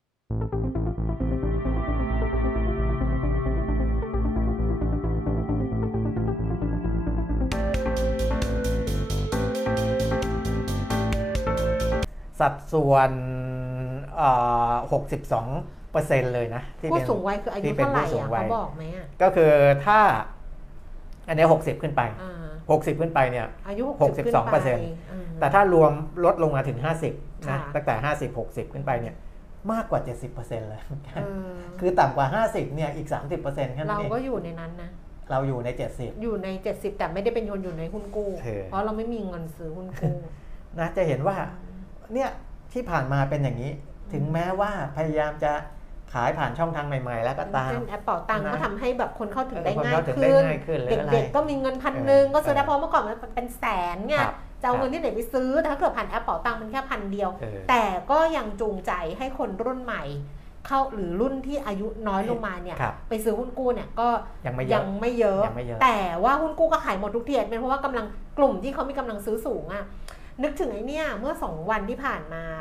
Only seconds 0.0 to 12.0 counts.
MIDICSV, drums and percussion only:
0, 0, Header, 1, 2, 480
1, 0, Start_track
1, 0, Key_signature, 0, "minor"
1, 0, Tempo, 451128
1, 318, Time_signature, 4, 2, 24, 8
1, 12816, End_track
2, 0, Start_track
2, 0, Title_t, "Drums"
2, 7997, Note_on_c, 9, 42, 69
2, 7998, Note_on_c, 9, 36, 100
2, 8103, Note_off_c, 9, 42, 0
2, 8104, Note_off_c, 9, 36, 0
2, 8238, Note_on_c, 9, 36, 86
2, 8239, Note_on_c, 9, 42, 70
2, 8344, Note_off_c, 9, 36, 0
2, 8345, Note_off_c, 9, 42, 0
2, 8476, Note_on_c, 9, 42, 75
2, 8582, Note_off_c, 9, 42, 0
2, 8716, Note_on_c, 9, 42, 72
2, 8822, Note_off_c, 9, 42, 0
2, 8956, Note_on_c, 9, 42, 82
2, 8960, Note_on_c, 9, 36, 84
2, 9062, Note_off_c, 9, 42, 0
2, 9066, Note_off_c, 9, 36, 0
2, 9197, Note_on_c, 9, 42, 68
2, 9303, Note_off_c, 9, 42, 0
2, 9441, Note_on_c, 9, 42, 67
2, 9547, Note_off_c, 9, 42, 0
2, 9681, Note_on_c, 9, 42, 70
2, 9788, Note_off_c, 9, 42, 0
2, 9918, Note_on_c, 9, 42, 69
2, 10024, Note_off_c, 9, 42, 0
2, 10159, Note_on_c, 9, 42, 70
2, 10266, Note_off_c, 9, 42, 0
2, 10395, Note_on_c, 9, 42, 72
2, 10502, Note_off_c, 9, 42, 0
2, 10636, Note_on_c, 9, 42, 70
2, 10742, Note_off_c, 9, 42, 0
2, 10877, Note_on_c, 9, 42, 83
2, 10880, Note_on_c, 9, 36, 83
2, 10983, Note_off_c, 9, 42, 0
2, 10987, Note_off_c, 9, 36, 0
2, 11117, Note_on_c, 9, 42, 67
2, 11224, Note_off_c, 9, 42, 0
2, 11361, Note_on_c, 9, 42, 68
2, 11468, Note_off_c, 9, 42, 0
2, 11602, Note_on_c, 9, 42, 73
2, 11708, Note_off_c, 9, 42, 0
2, 11838, Note_on_c, 9, 36, 98
2, 11838, Note_on_c, 9, 42, 71
2, 11944, Note_off_c, 9, 36, 0
2, 11944, Note_off_c, 9, 42, 0
2, 12078, Note_on_c, 9, 36, 83
2, 12079, Note_on_c, 9, 42, 71
2, 12184, Note_off_c, 9, 36, 0
2, 12185, Note_off_c, 9, 42, 0
2, 12315, Note_on_c, 9, 42, 73
2, 12421, Note_off_c, 9, 42, 0
2, 12554, Note_on_c, 9, 42, 73
2, 12660, Note_off_c, 9, 42, 0
2, 12816, End_track
0, 0, End_of_file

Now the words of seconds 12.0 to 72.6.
สัดส่วนหกสิบสองเปอร์เซ็นต์เลยนะที่ผู้เป็นสูงวัยคืออาที่ยุเป็นเท่าไหร่ผู้สูงอะวัยเขาบอกไหมอะก็คือถ้าอันนี้หกสิบขึ้นไปอ่าหกสิบขึ้นไปเนี่ยอายุหกสิบสองเปอร์เซ็นต์แต่ถ้ารวม ลดลงมาถึง 50นะค่ะตั้งแต่ 50 60 ขึ้นไปเนี่ย มากกว่า 70%เลย เออคือต่ำกว่า 50เนี่ยอีก 30%แค่นั้เรานเองก็อยู่ในนั้นนะ เราอยู่ใน อยู่ใน 70 แต่ไม่ได้เป็นคนอยู่ในหุ้นกู้เออเพราะเราไม่มีเงินซื้อหุ้นกู้ 70นะจะเห็นว่า เนี่ยที่ผ่านมาเป็นอย่างนี้ถึงแม้ว่าพยายามจะขายผ่านช่องทางใหม่ๆ แล้วก็ตามเช่นแอปเป่าตังค์นะก็ทำให้แบบคนเข้าถึงได้เออคนง่ายเข้าถึงได้ขึ้นง่ายขึ้นหรืออะไรเด็กๆก็มีเงินพันหนึ่งเออก็ซื้อได้เออเพราะเมื่อก่อนมันเป็นแสนไงครับจะเอาเงินที่ไหนไปซื้อแต่ถ้าเกิดผ่านแอปเป่าตังค์มันแค่พันเดียวเออแต่ก็ยังจูงใจให้คนรุ่นใหม่เข้าหรือรุ่นที่อายุน้อยลงมาเนี่ยครับไปซื้อหุ้นกู้เนี่ยก็ยังไม่เยอะยังไม่เยอะยังไม่เยอะ แต่ว่าหุ้นกู้ก็ขายหมดทุกเทียเป็นเพราะว่ากำลังกลุ่มที่เขามีกำลังซื้อสูงอะนึกถึงไอ้เนี่ยเมื่อสองวันที่ผ่านมา